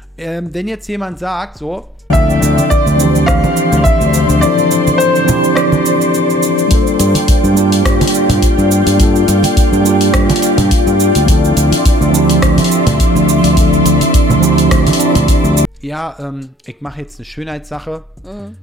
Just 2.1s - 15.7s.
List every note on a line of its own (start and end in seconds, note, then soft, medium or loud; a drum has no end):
2.10 2.39 D2 medium
2.10 6.67 D3 medium
2.10 2.95 F3 medium
2.10 2.95 C4 medium
2.10 2.96 D4 medium
2.10 6.67 C5 medium
2.10 6.67 D5 medium
2.10 2.72 E5 loud
2.10 6.67 C6 medium
2.10 kick loud
2.14 2.97 E4 medium
2.14 2.98 A4 medium
2.14 cabasa soft
2.30 cabasa soft
2.42 2.55 D2 loud
2.42 cabasa medium
2.58 high conga medium
2.58 cabasa soft
2.70 3.29 D5 medium
2.70 kick medium
2.70 cabasa soft
2.86 3.25 D2 medium
2.86 cabasa soft
2.96 4.37 F3 medium
2.96 4.38 C4 medium
2.96 4.39 D4 medium
2.96 cabasa medium
3.01 4.40 E3 medium
3.01 4.41 G4 loud
3.15 cabasa soft
3.26 3.41 D2 medium
3.26 3.76 F5 loud
3.26 kick loud
3.26 cross-stick medium
3.26 cabasa soft
3.44 high conga medium
3.44 cabasa soft
3.57 cabasa medium
3.72 3.83 D2 medium
3.72 cabasa soft
3.77 3.84 F5 medium
3.84 4.43 E5 medium
3.84 kick medium
3.84 cabasa soft
4.01 4.24 D2 medium
4.01 cabasa soft
4.14 cabasa medium
4.29 4.42 D2 medium
4.29 cabasa soft
4.39 5.23 F3 medium
4.39 5.24 C4 medium
4.39 5.25 D4 medium
4.39 4.95 D5 medium
4.43 5.26 E4 medium
4.43 5.27 A4 medium
4.43 cabasa soft
4.58 cabasa soft
4.71 cabasa medium
4.87 high conga medium
4.87 cabasa soft
4.98 5.58 C5 medium
4.98 cabasa soft
5.16 cabasa soft
5.24 6.66 F3 medium
5.24 6.67 C4 medium
5.24 6.68 D4 medium
5.28 6.68 E4 medium
5.28 6.69 G4 medium
5.28 low conga medium
5.28 cabasa medium
5.44 cabasa soft
5.55 6.38 D5 medium
5.55 cross-stick medium
5.55 cabasa soft
5.72 high conga medium
5.72 cabasa soft
5.86 cabasa medium
6.01 cabasa soft
6.14 cabasa soft
6.30 cabasa soft
6.43 cabasa medium
6.58 cabasa soft
6.67 7.52 G3 medium
6.67 7.52 A#3 medium
6.67 7.53 D4 medium
6.67 11.24 F4 medium
6.67 15.65 D5 medium
6.67 11.24 G5 medium
6.67 kick loud
6.67 open hi-hat medium
6.71 7.54 F4 medium
6.71 7.55 A4 medium
6.71 cabasa soft
6.87 cabasa soft
6.99 7.13 G2 medium
6.99 open hi-hat soft
6.99 cabasa medium
7.15 open hi-hat soft
7.15 high conga medium
7.15 cabasa soft
7.28 kick loud
7.28 open hi-hat medium
7.28 cabasa soft
7.44 7.82 G2 medium
7.44 cabasa soft
7.53 8.94 G3 medium
7.53 8.95 A#3 medium
7.53 8.96 D4 medium
7.57 8.97 F4 medium
7.57 8.98 G4 loud
7.57 cabasa medium
7.72 open hi-hat soft
7.72 cabasa soft
7.85 7.98 G2 medium
7.85 kick loud
7.85 cross-stick medium
7.85 open hi-hat medium
7.85 cabasa soft
8.01 open hi-hat soft
8.01 high conga medium
8.01 cabasa soft
8.07 open hi-hat medium
8.15 cabasa medium
8.29 8.40 G2 medium
8.29 open hi-hat soft
8.29 low conga medium
8.29 cabasa soft
8.42 kick loud
8.42 open hi-hat medium
8.42 cabasa soft
8.58 8.82 G2 medium
8.58 cabasa soft
8.71 cabasa medium
8.86 9.25 G2 medium
8.86 open hi-hat soft
8.86 cabasa soft
8.96 9.80 G3 medium
8.96 9.81 A#3 medium
8.96 9.82 D4 medium
8.96 kick loud
8.96 open hi-hat medium
9.00 9.83 F4 medium
9.00 9.84 A4 medium
9.00 cabasa soft
9.16 cabasa soft
9.28 9.41 G2 loud
9.28 open hi-hat soft
9.28 cabasa medium
9.43 open hi-hat soft
9.43 high conga medium
9.43 cabasa soft
9.57 kick loud
9.57 open hi-hat medium
9.57 cabasa soft
9.72 10.10 G2 medium
9.72 cabasa soft
9.82 11.23 G3 medium
9.82 11.24 A#3 medium
9.82 11.25 D4 medium
9.86 11.26 F4 medium
9.86 11.27 G4 medium
9.86 cabasa medium
10.01 open hi-hat soft
10.01 cabasa soft
10.14 10.27 G2 medium
10.14 kick loud
10.14 cross-stick medium
10.14 open hi-hat medium
10.14 cabasa soft
10.30 open hi-hat soft
10.30 high conga loud
10.30 cabasa soft
10.36 open hi-hat medium
10.42 open hi-hat soft
10.42 cabasa medium
10.58 10.69 G2 medium
10.58 open hi-hat soft
10.58 low conga medium
10.58 cabasa soft
10.71 kick loud
10.71 open hi-hat medium
10.71 cabasa soft
10.87 11.10 G2 medium
10.87 cabasa soft
11.00 cabasa medium
11.15 11.53 D2 medium
11.15 open hi-hat soft
11.15 cabasa soft
11.25 12.09 F3 medium
11.25 15.65 F3 medium
11.25 12.10 C4 medium
11.25 12.11 D4 medium
11.25 15.65 E5 medium
11.25 15.65 C6 medium
11.25 kick loud
11.25 open hi-hat medium
11.29 12.12 E4 medium
11.29 12.13 A4 medium
11.29 cabasa soft
11.45 cabasa soft
11.57 11.70 D2 medium
11.57 open hi-hat soft
11.57 cabasa medium
11.72 open hi-hat soft
11.72 high conga medium
11.72 cabasa soft
11.85 kick loud
11.85 open hi-hat medium
11.85 cabasa soft
12.01 12.39 D2 medium
12.01 cabasa soft
12.10 13.52 F3 medium
12.10 13.53 C4 medium
12.10 13.54 D4 medium
12.15 13.55 E4 medium
12.15 13.55 G4 loud
12.15 cabasa medium
12.30 open hi-hat soft
12.30 cabasa soft
12.42 12.55 D2 medium
12.42 kick loud
12.42 cross-stick medium
12.42 open hi-hat medium
12.42 cabasa soft
12.58 open hi-hat soft
12.58 high conga medium
12.58 cabasa soft
12.64 open hi-hat medium
12.72 cabasa medium
12.87 12.97 D2 medium
12.87 open hi-hat soft
12.87 low conga medium
12.87 cabasa soft
13.00 kick loud
13.00 open hi-hat medium
13.00 cabasa soft
13.15 13.39 D2 medium
13.15 cabasa soft
13.29 cabasa medium
13.44 13.82 D2 medium
13.44 open hi-hat soft
13.44 cabasa soft
13.53 14.37 F3 medium
13.53 14.38 C4 medium
13.53 14.39 D4 medium
13.53 kick loud
13.53 open hi-hat medium
13.58 14.40 E4 medium
13.58 14.41 A4 medium
13.58 cabasa soft
13.73 cabasa soft
13.85 13.98 D2 medium
13.85 open hi-hat soft
13.85 cabasa medium
14.01 open hi-hat soft
14.01 high conga medium
14.01 cabasa soft
14.14 kick loud
14.14 open hi-hat medium
14.14 cabasa soft
14.29 14.68 D2 medium
14.29 low conga medium
14.29 cabasa soft
14.40 14.94 F3 medium
14.40 14.96 C4 medium
14.40 14.97 D4 medium
14.40 14.97 E4 medium
14.40 14.98 G4 medium
14.40 cabasa medium
14.58 open hi-hat soft
14.58 cabasa soft
14.71 14.84 D2 medium
14.71 kick loud
14.71 cross-stick medium
14.71 open hi-hat medium
14.71 cabasa soft
14.87 open hi-hat soft
14.87 high conga loud
14.87 cabasa soft
14.93 15.65 F3 medium
14.93 open hi-hat medium
14.97 15.65 C4 medium
14.97 15.65 D4 medium
14.97 15.65 E4 medium
14.97 open hi-hat soft
14.97 cabasa medium
15.03 15.65 D5 medium
15.15 15.26 D2 loud
15.15 open hi-hat soft
15.15 low conga medium
15.15 cabasa soft
15.28 kick loud
15.28 open hi-hat medium
15.28 cabasa soft
15.44 15.65 D2 medium
15.44 cabasa soft
15.57 cabasa medium